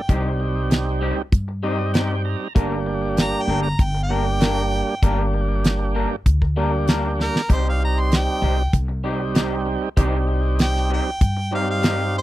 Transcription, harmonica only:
0.00 0.28 G5 medium
3.21 3.43 A#5 medium
3.42 3.60 G5 medium
3.63 3.85 A#5 medium
3.83 4.01 G5 medium
4.03 5.21 G5 medium
7.22 7.50 A#4 medium
7.53 7.66 C5 medium
7.69 7.81 F5 medium
7.84 8.01 A#5 medium
8.00 8.17 C6 medium
8.16 8.74 G5 medium
10.62 10.91 G5 medium
10.93 11.52 G5 medium
11.55 11.68 F5 medium
11.71 12.14 F5 medium
12.18 12.22 C5 medium

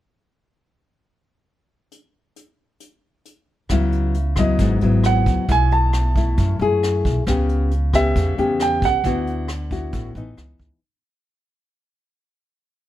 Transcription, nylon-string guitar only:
3.71 4.58 C#3 medium
3.71 4.15 F#3 medium
3.71 4.15 B3 soft
3.71 4.15 E4 medium
4.38 4.79 F#3 medium
4.38 4.79 B3 medium
4.38 4.79 E4 medium
4.60 5.47 G#2 medium
4.82 5.45 F#3 medium
4.82 5.46 B3 medium
4.82 5.46 E4 medium
5.49 6.36 B2 medium
5.49 6.12 A3 medium
5.49 6.12 E4 medium
6.17 6.57 A3 soft
6.17 6.57 E4 medium
6.39 7.25 F#2 medium
6.61 7.24 A3 medium
6.61 7.24 E4 medium
6.61 7.24 G#4 medium
7.27 8.14 C#3 medium
7.27 7.71 B3 medium
7.27 7.71 C#4 medium
7.27 7.72 G4 medium
7.94 8.35 B3 medium
7.94 8.35 C#4 medium
7.94 8.35 G4 medium
8.17 9.03 C#3 medium
8.38 9.01 B3 medium
8.38 9.02 C#4 medium
8.38 9.02 G4 medium
9.05 9.92 D3 medium
9.05 9.49 B3 medium
9.05 9.49 E4 medium
9.05 9.50 F#4 medium
9.71 10.12 B3 medium
9.71 10.13 E4 medium
9.71 10.13 F#4 medium
9.93 10.35 A2 medium
10.16 10.79 E3 medium
10.16 10.79 B3 medium
10.16 10.80 D#4 medium

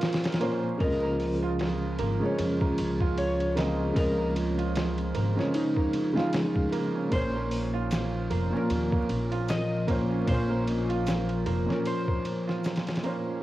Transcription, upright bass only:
0.81 1.96 C#2 medium
1.99 2.19 G#1 medium
2.38 2.58 F2 loud
2.78 3.93 C#2 loud
3.97 5.12 C#2 loud
5.15 5.35 G#1 medium
7.12 8.27 A#1 loud
8.31 8.50 F1 medium
8.70 8.90 D#2 loud
9.10 10.25 A#1 loud
10.28 11.43 A#1 loud
11.46 11.66 F1 medium

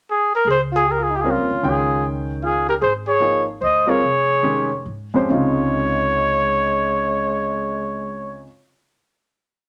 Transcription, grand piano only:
1.24 1.47 G3 soft
1.24 1.47 C4 soft
1.24 1.47 F4 soft
1.24 1.48 A#4 medium
1.63 2.73 D#3 medium
1.63 2.73 G#3 soft
1.63 2.73 C#4 medium
1.63 2.73 G5 medium
3.20 3.44 F3 soft
3.20 3.44 A#3 soft
3.20 3.44 D#4 soft
3.20 3.45 G#4 medium
3.86 3.99 G3 medium
3.86 4.00 C4 medium
3.86 4.00 F4 medium
3.86 4.00 A#4 medium
4.43 4.68 D#3 medium
4.43 4.68 G#3 medium
4.43 4.68 C#4 soft
4.43 4.69 G4 medium
5.14 5.29 F2 medium
5.14 5.28 G#3 medium
5.14 5.30 C#4 medium
5.14 5.30 G4 medium
5.14 5.30 C5 medium
5.29 8.45 C3 medium
5.29 8.43 C#3 medium
5.29 8.44 G#3 medium
5.29 8.45 D#4 medium
5.29 8.46 F4 medium

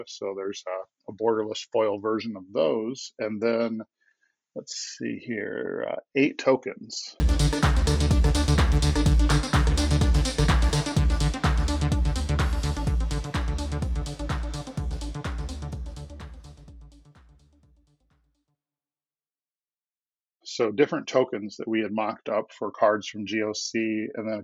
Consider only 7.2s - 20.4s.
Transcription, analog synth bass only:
7.20 7.34 D2 loud
7.39 7.49 A1 medium
7.76 8.30 D2 medium
8.35 8.45 D2 medium
8.48 8.78 D2 loud
8.82 8.92 D2 loud
8.95 9.26 A1 medium
9.30 9.40 A1 medium
9.67 10.21 D2 medium
10.38 10.56 A1 loud
10.62 10.70 C2 loud
10.97 11.15 D2 medium
11.20 11.30 A1 medium
11.57 12.11 D2 medium
12.16 12.26 D2 medium
12.29 12.59 D2 loud
12.63 12.73 D2 loud
12.76 13.07 A1 medium
13.11 13.21 A1 medium
13.48 14.02 D2 medium
14.19 14.27 A1 medium
14.77 14.96 D2 loud
15.01 15.11 A1 medium
15.38 15.92 D2 medium
15.97 16.06 D2 medium
16.10 16.40 D2 medium
16.44 16.54 D2 medium
16.57 16.88 A1 medium
16.92 17.02 A1 medium
17.29 17.83 D2 medium
18.00 18.08 A1 medium

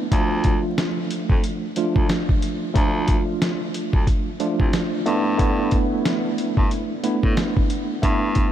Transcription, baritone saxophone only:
0.12 0.59 D2 loud
1.30 1.42 F2 medium
1.96 2.08 D2 medium
2.76 3.22 D2 loud
3.93 4.06 D2 medium
4.60 4.72 C2 medium
5.07 5.83 G2 loud
6.57 6.70 G2 medium
7.24 7.36 A2 medium
8.03 8.50 G2 loud

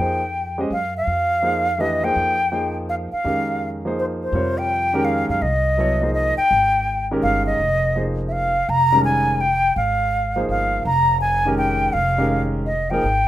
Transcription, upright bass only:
0.00 0.67 F2 medium
0.70 1.04 F#2 medium
1.07 2.12 F2 medium
2.16 3.08 F2 medium
3.13 muted upright bass stroke soft
3.25 4.30 F2 medium
4.32 5.25 F2 medium
5.29 5.41 F#2 medium
5.42 6.34 C2 medium
6.38 muted upright bass stroke soft
6.51 7.19 G#1 medium
7.23 7.57 G1 medium
7.59 8.64 F1 medium
8.69 9.73 F1 medium
9.76 10.45 G#1 medium
10.49 10.83 G1 medium
10.85 11.90 F1 medium
11.94 12.99 F1 medium
13.04 13.27 G#1 medium

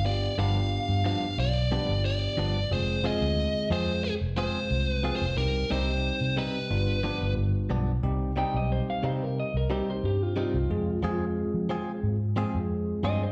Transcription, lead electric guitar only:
0.06 0.36 D5 medium
0.39 1.05 F5 loud
1.06 1.39 F5 loud
1.40 2.04 D5 loud
2.05 2.73 D5 loud
2.73 3.06 C5 loud
3.06 3.68 D#5 loud
3.73 4.04 C5 medium
4.04 4.13 G#4 medium
4.38 4.93 C5 loud
4.93 5.15 B4 loud
5.16 5.36 C5 medium
5.38 5.71 A#4 medium
5.71 6.38 C5 medium
6.39 7.34 B4 medium

